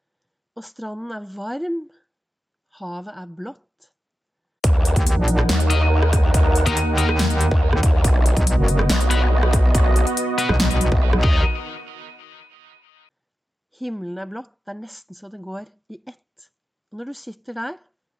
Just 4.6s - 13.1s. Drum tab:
HH |x-xxx-x-xxx---x-|x-xxx-x-xxx---x-|x-xxx-x-xxx---x-|x-xxx-x-xxx-----|
SD |-------ro----rr-|-------ro----r--|-------ro----rr-|-------ro----r--|
BD |o--o----------o-|o----------o--o-|o--o----------o-|o----------o--o-|

HH |----------------|
SD |----------------|
BD |----------------|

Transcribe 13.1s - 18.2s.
Himmelen er blått. Det er nesten så det går i ett. Og når du sitter der,